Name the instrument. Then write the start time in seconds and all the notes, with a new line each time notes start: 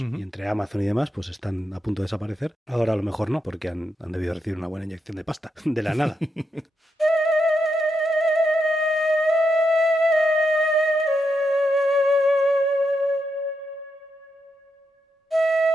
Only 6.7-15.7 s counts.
native american-style wooden flute
7.00 D#5
7.08 E5
7.17 D#5
7.25 E5
7.32 D#5
7.40 E5
7.49 D#5
7.57 E5
7.66 D#5
7.73 E5
7.80 D#5
7.89 E5
7.99 D#5
8.06 E5
8.13 D#5
8.21 E5
8.28 D#5
8.36 E5
8.45 D#5
8.54 E5
8.61 D#5
9.30 E5
10.12 D#5
11.00 D#5
11.07 C#5
15.32 E5